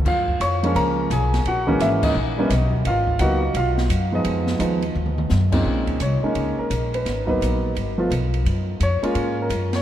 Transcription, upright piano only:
X:1
M:4/4
L:1/8
Q:"Swing" 1/4=171
K:Bbphr
V:1 name="Upright piano"
[Ff]2 [dd']2 [Bb]2 [Aa]2 | [Gg]2 [_F_f] [Ee]4 z | [Ff]2 [Gg]2 [Ff]2 z [Ee]- | [Ee]2 z6 |
[K:Bbm] z2 d3 B2 _c- | _c [Bc] z6 | z2 d3 B2 d |]
V:2 name="Upright piano"
z3 [F,A,B,D]3 z2 | z [_F,A,B,D]3 z [=G,B,CD] z2 | z2 [G,B,CE] z4 [F,A,CE]- | [F,A,CE]2 [F,A,CE] z4 [B,,A,=C^CE]- |
[K:Bbm] [B,,A,C^CE]2 z [A,B,DE]3 z2 | z [G,B,_CE]3 z [F,=A,=B,F] z2 | z3 [A,B,DF]3 z2 |]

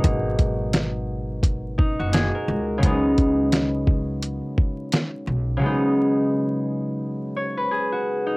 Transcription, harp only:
X:1
M:4/4
L:1/16
Q:"Swing 16ths" 1/4=86
K:C#dor
V:1 name="Harp"
z8 z2 D F G A2 z | z16 | z8 z2 c B G F2 D |]
V:2 name="Harp" clef=bass
[B,,F,G,A,D]8 z8 | [C,F,G,B,D]16 | [C,F,G,B,D]16 |]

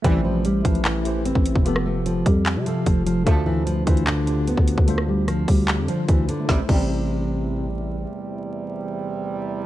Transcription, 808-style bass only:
X:1
M:4/4
L:1/16
Q:1/4=149
K:Am
V:1 name="808-style bass" clef=bass
A,,,6 A,,,6- A,,, A,,,2 F,,,- | F,,,6 F,,3 C,3 F,,,4 | D,,6 D,,6- D,, D,,2 D,,- | D,,6 D,,3 F,, z2 D,,2 z2 |
A,,, z A,,,12- A,,,2 | z16 |]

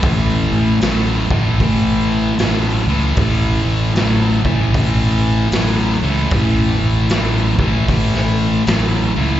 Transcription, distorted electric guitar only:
X:1
M:4/4
L:1/8
Q:"Swing" 1/4=76
K:A
V:1 name="Distorted electric guitar" clef=bass
[A,,E,]2 [A,,F,] [A,,E,] [A,,E,]2 [A,,F,] [A,,E,] | [A,,E,]2 [A,,F,] [A,,E,] [A,,E,]2 [A,,F,] [A,,E,] | [A,,E,]2 [A,,F,] [A,,E,] [A,,E,]2 [A,,F,] [A,,E,] |]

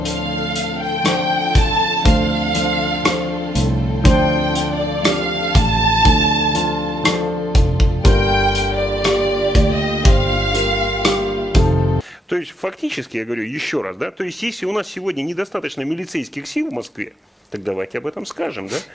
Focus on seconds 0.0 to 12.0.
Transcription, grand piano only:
X:1
M:4/4
L:1/8
Q:1/4=60
K:Dphr
V:1 name="Grand piano"
[F,Dc]2 [F,Dc]2 [F,Dc] [F,Dc] [F,Dc]2 | [F,Dc]2 [F,DG]2 [F,DA] [F,DF] [F,DA]2 | [G,FB]2 [G,FG]2 [G,Fc] [G,FB] [G,FG] [F,EA] |]
V:2 name="Grand piano" clef=bass
A,,2 z4 z A,,- | A,,2 z6 | [G,,D,]3 z4 C, |]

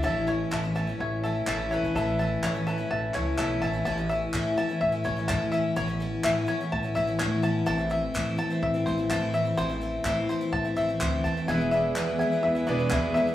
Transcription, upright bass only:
X:1
M:4/4
L:1/16
Q:1/4=126
K:Alyd
V:1 name="Upright bass" clef=bass
A,,,4 A,,,4 A,,,4 A,,,3 A,,, | A,,,4 A,,,4 A,,,2 C,,2 B,,,2 A,,,2 | A,,,4 A,,2 z2 A,,2 A,,,2 A,,4 | A,,,4 A,,2 z2 A,,2 A,,,2 A,,4 |
A,,,4 A,,2 z2 A,,2 A,,,2 A,,4 | A,,,4 A,,2 z2 A,,2 A,,,2 =D,,2 E,,2 | E,,,4 E,,2 z2 E,,2 E,,,2 E,,4 |]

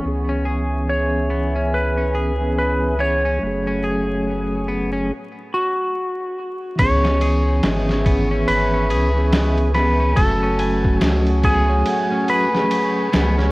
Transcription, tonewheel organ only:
X:1
M:4/4
L:1/16
Q:"Swing 16ths" 1/4=71
K:C#m
V:1 name="Tonewheel organ"
[E,B,CG]8- [E,B,CG]3 [E,B,CG]3 [E,B,CG]2 | [F,A,CG]8 z8 | [E,B,CG]8- [E,B,CG]3 [E,B,CG]3 [E,B,CG]2 | [F,A,CF]8- [F,A,CF]3 [F,A,CG]3 [F,A,CG]2 |]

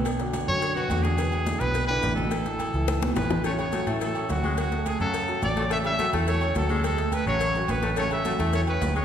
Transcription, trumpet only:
X:1
M:4/4
L:1/8
Q:1/4=212
K:A
V:1 name="Trumpet"
z3 c2 F2 G- | G3 B2 B2 A- | A6 B2 | c c2 z A2 F2 |
F2 G A3 d2 | e e2 z c2 A2 | A2 B c3 B2 | c e3 c B2 c |]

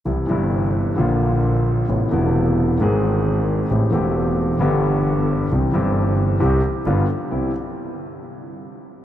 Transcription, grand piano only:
X:1
M:4/4
L:1/8
Q:1/4=133
K:C
V:1 name="Grand piano" clef=bass
[C,,C,E,G,E] [G,,,G,,C,E,G,E]3 [_B,,,_B,,D,F,_B,F]4 | [A,,,A,,C,A,B,E] [E,,,E,,C,A,B,E]3 [_A,,,_A,,_E,_A,C_A]4 | [A,,,A,,E,A,CG] [E,,,E,,E,A,CG]3 [G,,,G,,D,G,B,G]4 | [C,,C,E,G,CG] [G,,,G,,E,G,CG]3 [C,,C,E,G,CG] z [G,,,G,,D,G,B,F] z |
[C,,G,CE] z6 z |]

